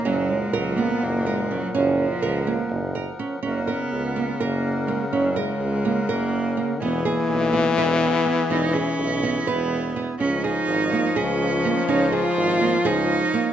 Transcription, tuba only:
X:1
M:7/8
L:1/8
Q:1/4=124
K:F#
V:1 name="Tuba" clef=bass
F,,,2 C,,2 F,,,3 | F,,,2 C,,2 F,,,2 z | F,,,2 C,,2 F,,,3 | F,,,2 C,,2 F,,,3 |
=E,,,2 B,,,2 E,,,2 z | =E,,,2 B,,,2 E,,,3 | C,,2 G,,,2 C,,3 | C,,2 G,,,2 C,,2 z |]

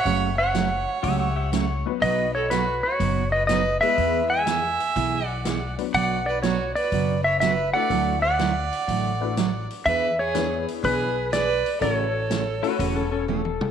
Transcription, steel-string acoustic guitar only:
X:1
M:4/4
L:1/8
Q:"Swing" 1/4=122
K:Bdor
V:1 name="Steel-string acoustic guitar"
[C,F,A,CF] z [C,F,A,CF] z [C,F,A,CF] z [C,F,A,CF] z | [B,,F,B,^DF] z [B,,F,B,DF] z [B,,F,B,DF] z [B,,F,B,DF] z | [E,B,EG] z [E,B,EG] z [E,B,EG] z [E,B,EG] z | [B,,F,B,DF] z [B,,F,B,DF] z [B,,F,B,DF] z [B,,F,B,DF] z |
[D,F,A,EF] z [D,F,A,EF] z [D,F,A,EF] z [D,F,A,EF] z | [E,B,DG] z [E,B,DG] z [E,B,DG] z [E,B,DG] z | [C,E,A,CF] z [C,E,A,CF] z [C,E,A,CF] z [C,E,A,CF] z |]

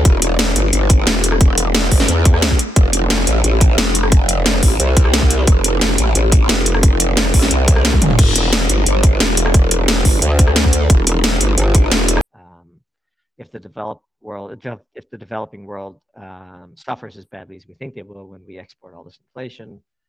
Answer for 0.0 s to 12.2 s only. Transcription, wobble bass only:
X:1
M:4/4
L:1/8
Q:1/4=177
K:Ephr
V:1 name="Wobble bass" clef=bass
E,,,3 G,,, G,,,2 E,,,2- | E,,,3 G,,, E,,3 z | F,,,3 A,,, A,,,2 F,,,2- | F,,,3 A,,, C,,4 |
F,,,3 A,,, A,,,2 F,,,2- | F,,,3 A,,, C,,3 F,,, | E,,,3 G,,, G,,,2 E,,,2- | E,,,3 G,,, D,,4 |
E,,,3 G,,, G,,,2 E,,,2 |]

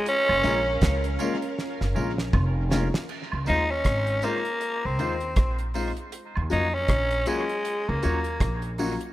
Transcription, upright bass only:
X:1
M:4/4
L:1/16
Q:"Swing 16ths" 1/4=79
K:Db
V:1 name="Upright bass" clef=bass
z G,,, B,,,2 D,,2 z3 G,,, B,,,2 F,,,3 z | z D,, E,,2 A,,,2 z3 C,, E,,2 B,,,3 z | z E,, F,,2 B,,,2 z3 D,, E,,2 B,,,3 z |]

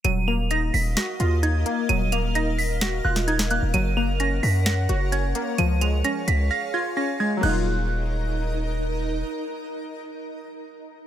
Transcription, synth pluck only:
X:1
M:4/4
L:1/8
Q:1/4=130
K:Ebm
V:1 name="Synth pluck"
G, B, E2 G F E B, | G, B, E2 G F E B, | G, B, D2 g G D B, | F, A, D2 f F D A, |
[G,B,EF]8- | [G,B,EF]8 |]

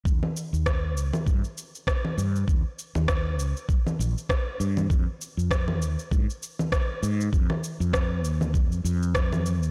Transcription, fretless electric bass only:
X:1
M:4/4
L:1/16
Q:"Swing 16ths" 1/4=99
K:Ebmix
V:1 name="Fretless electric bass" clef=bass
E,, z2 E,,3 D,, z G,, z4 z G,,2 | E,, z2 E,,3 D,, z3 B,,, z3 G,,2 | z3 F,,3 E,, z A,, z4 z A,,2 | F,, z2 F,,3 E,,3 F,, F,,4- F,, E,, |]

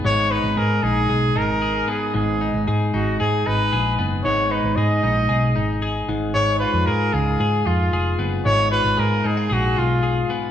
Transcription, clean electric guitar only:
X:1
M:4/4
L:1/16
Q:1/4=114
K:B
V:1 name="Clean electric guitar"
[G,,B,DG]2 D2 G2 D2 G2 D2 G2 B,2 | G,,2 D2 G2 D2 G2 D2 G2 B,2 | G,,2 D2 G2 D2 G2 D2 G2 G,,2 | G,,2 ^E2 G2 E2 G2 E2 G2 B,2 |
G,,2 ^E2 G2 D E G2 E2 G2 B,2 |]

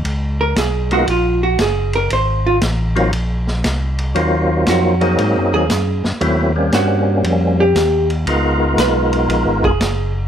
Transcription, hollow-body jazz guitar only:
X:1
M:4/4
L:1/8
Q:"Swing" 1/4=117
K:Abmix
V:1 name="Hollow-body jazz guitar"
z B A G F G A B | c F z6 | z2 G3 A2 z | z2 G3 =G2 z |
z2 _c3 A2 z |]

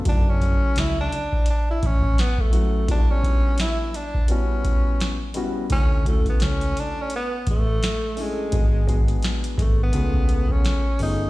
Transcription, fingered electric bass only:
X:1
M:4/4
L:1/16
Q:"Swing 16ths" 1/4=85
K:D
V:1 name="Fingered electric bass" clef=bass
F,,,3 z C,,2 z4 A,,,2 z4 | z16 | D,,3 z C,,2 z4 A,,,2 z4 | ^G,,,4 z2 G,,,2 C,,4 z2 =G,,,2 |]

